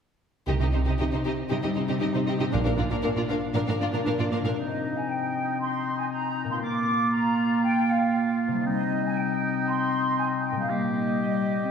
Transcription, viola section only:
0.49 0.54 D#4 soft
0.62 0.67 D#4 soft
0.75 0.80 D#4 soft
0.87 0.92 D#4 soft
1.00 1.05 D#4 soft
1.13 1.18 D#4 soft
1.26 1.31 D#4 soft
1.50 1.56 D#4 soft
1.63 1.68 D#4 soft
1.75 1.81 D#4 soft
1.87 1.93 D#4 medium
2.00 2.06 D#4 soft
2.13 2.18 D#4 soft
2.26 2.31 D#4 soft
2.39 2.44 D#4 soft
2.51 2.57 D4 medium
2.65 2.70 D4 soft
2.76 2.82 D4 soft
2.90 2.95 D4 medium
3.03 3.08 D4 soft
3.16 3.21 D4 soft
3.28 3.33 D4 medium
3.54 3.60 D4 soft
3.67 3.72 D4 soft
3.80 3.85 D4 soft
3.92 3.98 D4 medium
4.05 4.11 D4 soft
4.19 4.25 D4 soft
4.32 4.38 D4 soft
4.46 4.51 D4 soft

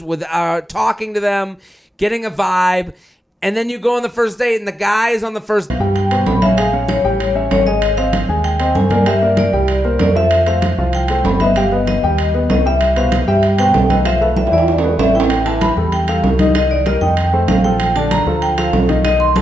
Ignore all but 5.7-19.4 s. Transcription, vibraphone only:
5.96 6.28 G5 medium
6.26 6.33 B5 medium
6.42 6.58 E5 medium
6.58 6.87 F5 medium
6.89 7.50 C#5 medium
7.52 7.66 C#5 medium
7.67 7.96 D#5 medium
7.97 8.26 F5 medium
8.44 8.73 G5 medium
8.75 9.08 G#5 medium
9.07 9.39 E5 medium
9.38 9.97 D5 medium
10.01 10.08 D5 medium
10.17 10.45 E5 medium
10.48 10.76 F5 medium
10.95 11.26 G5 medium
11.26 11.33 B5 medium
11.41 11.55 E5 medium
11.57 11.89 F5 medium
11.88 12.50 D#5 medium
12.51 12.58 D#5 medium
12.67 12.98 E5 medium
12.98 13.26 F5 medium
13.29 13.43 E5 medium
13.44 13.58 G5 medium
13.59 13.91 G5 loud
13.90 13.97 D#5 medium
14.06 14.20 E5 medium
14.22 14.38 F5 medium
14.37 14.53 E5 medium
14.53 15.11 D5 medium
14.99 15.15 E5 medium
15.15 15.47 G5 medium
15.46 15.62 A5 medium
15.61 15.90 B5 medium
15.93 16.09 G5 medium
16.09 16.38 F5 medium
16.56 16.70 D#5 medium
16.71 16.87 D5 medium
16.86 17.02 D#5 medium
17.01 17.50 G5 medium
17.48 17.56 F5 medium
17.64 17.97 G5 medium
17.96 18.10 A5 medium
18.11 18.43 A#5 loud
18.42 18.49 G5 medium
18.58 18.87 F5 loud
19.05 19.19 D#5 loud
19.20 19.27 C6 loud
19.36 19.42 A5 medium

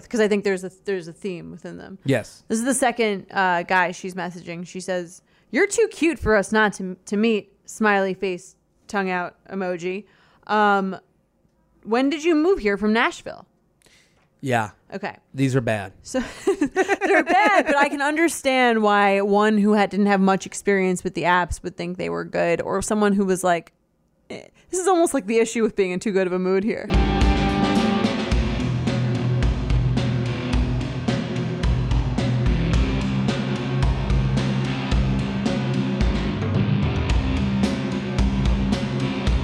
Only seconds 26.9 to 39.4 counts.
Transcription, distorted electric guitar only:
26.93 27.20 D3 loud
26.93 27.21 D4 loud
27.22 27.76 D3 medium
27.22 27.77 D4 loud
27.77 28.31 A2 medium
27.77 28.32 A3 loud
28.31 28.58 E2 medium
28.31 28.58 B2 loud
28.31 28.59 E3 medium
28.59 28.84 E2 medium
28.59 28.85 B2 medium
28.87 29.12 E2 medium
28.87 29.13 B2 loud
29.15 29.40 E2 medium
29.15 29.40 B2 medium
29.43 29.68 E2 medium
29.43 29.68 B2 medium
29.71 29.95 E2 medium
29.71 29.95 B2 medium
29.98 30.23 E2 medium
29.98 30.23 B2 medium
30.26 30.52 E2 medium
30.26 30.52 B2 medium
30.26 30.52 E3 medium
30.54 30.78 E2 medium
30.54 30.78 B2 medium
30.80 31.05 E2 medium
30.80 31.06 B2 medium
31.08 31.33 E2 medium
31.08 31.33 B2 medium
31.36 31.61 E2 medium
31.36 31.61 B2 medium
31.64 31.88 E2 medium
31.64 31.88 B2 medium
31.91 32.16 E2 medium
31.91 32.16 B2 medium
32.20 32.44 E2 medium
32.20 32.44 B2 medium
32.46 32.72 E2 medium
32.46 32.72 B2 medium
32.46 32.72 E3 loud
32.73 32.99 C3 medium
32.73 32.99 G3 loud
32.73 33.00 C4 loud
33.01 33.25 C3 medium
33.01 33.26 G3 medium
33.28 33.53 C3 medium
33.28 33.53 G3 medium
33.55 33.80 C3 medium
33.55 33.80 G3 medium
33.82 34.07 C3 medium
33.82 34.07 G3 medium
34.10 34.35 C3 medium
34.10 34.35 G3 medium
34.38 34.62 C3 medium
34.38 34.62 G3 medium
34.65 34.91 C3 medium
34.65 34.91 G3 medium
34.65 34.91 C4 medium
34.92 35.17 C3 medium
34.92 35.17 G3 medium
35.21 35.44 C3 medium
35.21 35.45 G3 medium
35.48 35.72 C3 medium
35.48 35.72 G3 medium
35.75 35.99 C3 medium
35.75 35.99 G3 medium
36.01 36.27 G2 loud
36.01 36.27 D3 loud
36.01 36.27 G3 medium
36.29 36.53 G2 medium
36.29 36.53 D3 medium
36.56 36.81 G2 medium
36.56 36.82 D3 loud
36.56 36.82 G3 medium
36.83 37.08 G2 medium
36.83 37.09 D3 medium
36.83 37.09 G3 medium
37.10 37.36 C3 medium
37.10 37.36 G3 medium
37.10 37.36 C4 loud
37.38 37.62 C3 medium
37.38 37.62 G3 medium
37.66 37.89 C3 medium
37.66 37.89 G3 medium
37.92 38.16 C3 medium
37.92 38.17 G3 medium
38.19 38.43 C3 medium
38.19 38.44 G3 medium
38.46 38.70 C3 medium
38.46 38.71 G3 medium
38.73 38.98 C3 medium
38.73 38.98 G3 medium
39.00 39.26 C3 medium
39.00 39.26 G3 loud
39.00 39.27 C4 medium
39.27 39.43 C3 medium
39.27 39.43 G3 medium

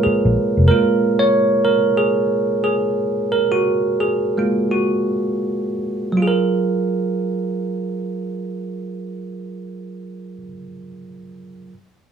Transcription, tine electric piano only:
0.00 0.66 A#2 soft
0.00 0.70 G#3 soft
0.00 0.70 A#3 soft
0.00 0.71 F4 medium
0.00 0.65 G#4 medium
0.00 0.68 A#4 medium
0.00 6.21 B4 medium
0.00 1.19 C#5 medium
0.68 1.63 G#3 soft
0.68 1.63 A#3 soft
0.68 1.64 F4 medium
0.68 1.17 A#4 medium
1.19 1.67 C#5 medium
1.65 1.99 A#4 medium
1.97 2.61 G#4 medium
2.64 3.28 G#4 medium
3.32 3.51 A#4 medium
3.52 4.02 F#4 medium
4.00 4.73 G#4 medium
4.38 6.15 G#3 soft
4.38 6.16 A#3 soft
4.38 6.16 F4 soft
4.71 5.77 F#4 medium
6.12 10.37 F#3 medium
6.17 10.41 F4 medium
6.22 10.47 G#4 medium
6.27 10.52 A#4 medium

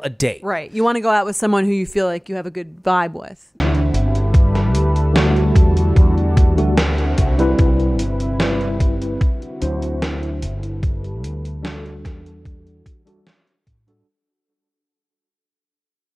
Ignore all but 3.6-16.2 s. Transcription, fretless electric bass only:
3.60 3.88 D2 medium
3.93 4.75 G1 medium
4.75 5.51 D2 medium
5.56 5.96 E2 medium
5.96 6.58 E2 loud
6.58 7.13 D2 medium
7.18 7.52 C2 loud
7.59 8.00 C2 loud
8.00 9.16 G1 medium
9.62 10.44 D2 medium
10.43 11.24 G1 medium
11.24 12.05 D2 medium
12.05 12.81 E2 medium
13.67 14.01 A2 medium

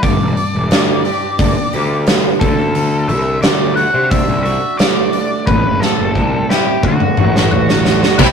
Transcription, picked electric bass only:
0.03 0.17 G1 medium
0.20 0.34 E1 medium
0.55 0.68 E1 medium
0.72 0.99 D2 medium
1.39 1.53 G1 medium
1.74 2.29 D2 medium
2.41 3.10 D2 medium
3.09 3.37 C2 medium
3.43 3.85 D2 medium
3.94 4.22 C3 medium
4.28 4.56 C2 medium
5.48 5.62 A1 medium
5.65 5.79 F#1 medium
5.99 6.13 F#1 medium
6.15 6.43 C2 medium
6.84 6.97 D2 medium
7.18 8.00 A1 medium
8.20 8.32 C2 loud

